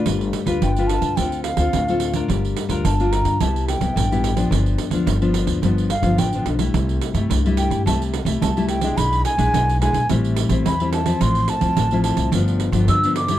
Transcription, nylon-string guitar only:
\new Staff \with { instrumentName = "Nylon-string guitar" } { \time 4/4 \key g \mixolydian \tempo 4 = 108 << { <d' f' b'>8. <d' f' b'>8 <d' f' b'>8. <c' f' a'>8. <c' f' a'>8 <c' f' a'>8 <d' f' bes'>16~ | <d' f' bes'>8. <d' f' bes'>8 <d' f' bes'>8. <g b e'>8. <g b e'>8 <g b e'>8 <f b d'>16~ | <f b d'>8. <f b d'>8 <f b d'>8. <f b d'>8 r16 <f b d'>8 <f b d'>8 <g a e'>16~ | <g a e'>8. <g a e'>8 <g a e'>8. <g a e'>8 r16 <g a e'>8 <g a e'>8 <aes d' e'>16~ |
<aes d' e'>8. <gis d' e'>8. <gis d' e'>16 r16 <g c' e'>8. <g c' e'>8 <g c' e'>8 <f c' e'>16~ | <f c' e'>8. <f c' e'>8 <f c' e'>8. <f b d'>8. <f b d'>8 <f b d'>8 <g d' e'>16 | } \\ { g4 d4 d4 a,4 | g4 d4 c4 g,4 | g,4 d4 g,4 d4 | c4 g,4 c4 c4 |
b,4 b,4 a,4 e4 | a,4 a,4 g,4 d4 | } >> }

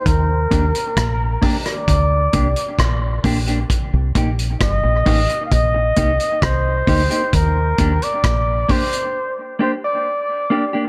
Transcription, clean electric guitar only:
\new Staff \with { instrumentName = "Clean electric guitar" } { \time 4/4 \key ees \major \tempo 4 = 66 r8 <bes d' g'>16 r8. <bes d' g'>16 r8. <bes d' g'>16 r8. <bes d' g'>16 <bes d' g'>16 | r8 <bes ees' g'>16 r8. <bes ees' g'>16 r8. <bes ees' g'>16 r8. <bes ees' g'>16 <bes ees' g'>16 | r8 <bes d' g'>16 r8. <bes d' g'>16 r8. <bes d' g'>16 r8. <bes d' g'>16 <bes d' g'>16 | }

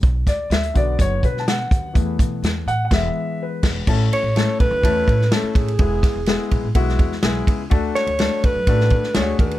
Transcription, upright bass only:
\new Staff \with { instrumentName = "Upright bass" } { \clef bass \time 4/4 \key a \major \tempo 4 = 125 b,,8 d,8 d,8 b,,8 fis,,8 b,4 dis,8 | e,8 b,8 e,8 a,8 e,,8 r4 e,,8 | a,,8 r16 a,,8 r16 b,,16 cis,16 e,8 a,8 r8 a,,8 | e,,8 r16 e,,8 r16 b,,16 a,,16 b,,8 e,8 b,,8 cis,8 |
d,8 r16 d,8 r16 e,16 fis,16 a,,8 d8 d,8 dis,8 | }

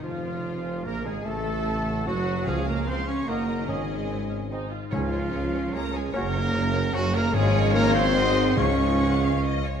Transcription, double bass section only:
\new Staff \with { instrumentName = "Double bass section" } { \clef bass \time 3/4 \key des \major \tempo 4 = 148 f,,2 bes,,8 aes,,8 | a,,2 ges,,4 | des,2 ges,,4 | aes,,2~ aes,,8 r8 |
des,4 des,4 des,4 | ges,,4 ges,,4 ges,,4 | aes,,2. | des,2~ des,8 r8 | }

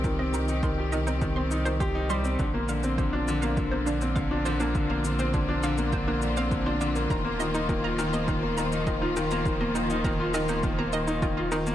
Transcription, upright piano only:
\new Staff \with { instrumentName = "Upright piano" } { \time 4/4 \key bes \mixolydian \tempo 4 = 102 ees16 c'16 ees16 ees'16 ees16 g'16 ees16 c'16 ees16 c'16 ees'16 ees16 g'16 ees'16 g16 c'16 | d16 bes16 d16 c'16 d16 d'16 d16 bes16 d16 bes16 d16 c'16 d16 d'16 d16 bes16 | d16 bes16 d16 c'16 d16 d'16 d16 bes16 d16 bes16 d16 c'16 d16 d'16 d16 bes16 | ees16 bes16 ees16 ees'16 ees16 f'16 ees16 bes16 ees16 bes16 ees16 ees'16 ees16 f'16 ees16 bes16 |
ees16 bes16 ees16 ees'16 ees16 f'16 ees16 bes16 ees16 bes16 ees16 ees'16 ees16 f'16 ees16 bes16 | }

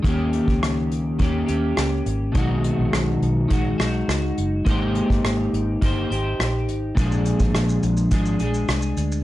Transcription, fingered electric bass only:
\new Staff \with { instrumentName = "Fingered electric bass" } { \clef bass \time 4/4 \key aes \major \tempo 4 = 104 ees,8. des,4~ des,16 ees,8 ees,8 des,8 aes,,8 | b,,8. bes,,16 b,,8 b,,8 bes,,8 b,,8 des,8 fis,,8 | aes,,8. g,,16 aes,,8 aes,,8 g,,8 aes,,8 bes,,8 aes,,8 | bes,,8. aes,,16 bes,,8 bes,,8 aes,,8 bes,,8 c,8 d,8 | }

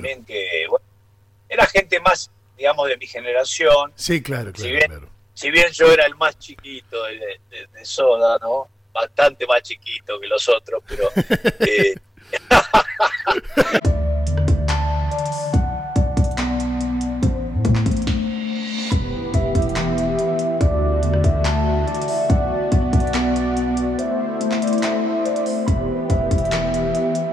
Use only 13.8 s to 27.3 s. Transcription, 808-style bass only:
\new Staff \with { instrumentName = "808-style bass" } { \clef bass \time 4/4 \key e \minor \tempo 4 = 142 d,4 e,8 d,4. r4 | b,,8 r8 b,,8 b,,2~ b,,8 | a,,8. a,16 a,8 a,,8 r2 | e,,8 r8 e,,8 e,,4. r4 |
d,4 e,8 d,4. r4 | b,,8 r8 b,,8 b,,2~ b,,8 | r1 | e,,8 r8 e,,8 e,,4. r4 | }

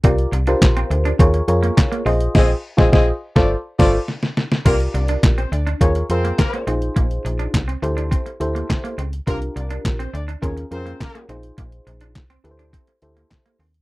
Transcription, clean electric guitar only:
\new Staff \with { instrumentName = "Clean electric guitar" } { \time 4/4 \key c \mixolydian \tempo 4 = 104 c'16 r8 d'16 r16 c'16 r16 d'16 c'16 r8 bes16 r16 bes16 c'16 r16 | r1 | c'16 r8 d'16 r16 c'16 r16 d'16 c'16 r8 bes16 r16 bes16 c'16 r16 | bes16 r8 d'16 r16 c'16 r16 d'16 c'16 r8 bes16 r16 bes16 c'16 r16 |
c'16 r8 d'16 r16 c'16 r16 d'16 c'16 r8 bes16 r16 bes16 c'16 r16 | bes16 r8 d'16 r16 c'16 r16 d'16 c'16 r8 bes16 r16 bes16 c'16 r16 | }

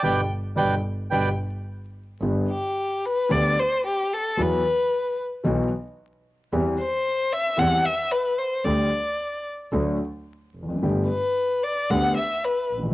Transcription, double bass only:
\new Staff \with { instrumentName = "Double bass" } { \clef bass \time 4/4 \key g \major \tempo 4 = 111 g,,8 r8 g,,8 r8 g,,8 r4. | g,,8 r4. d,8 r4. | e,8 r4. b,,8 r4. | e,8 r4. e,8 r4. |
d,8 r4. d,8 r4 f,,8 | g,,8 r4. d,8 r4 bes,,8 | }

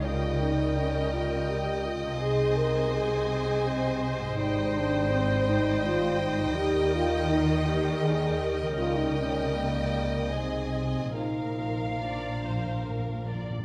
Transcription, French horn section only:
\new Staff \with { instrumentName = "French horn section" } { \time 3/4 \key aes \major \tempo 4 = 82 f'8 ees'8 des'8 f'8 g'8 f'8 | aes'8 bes'8 aes'4 c'8 r8 | \key ees \major ees'8 d'8 c'8 ees'8 f'8 ees'8 | g'8 f'8 ees'8 g'8 aes'8 g'8 |
f'16 ees'16 des'8 bes4 c'4 | ees'4 d'4. r8 | }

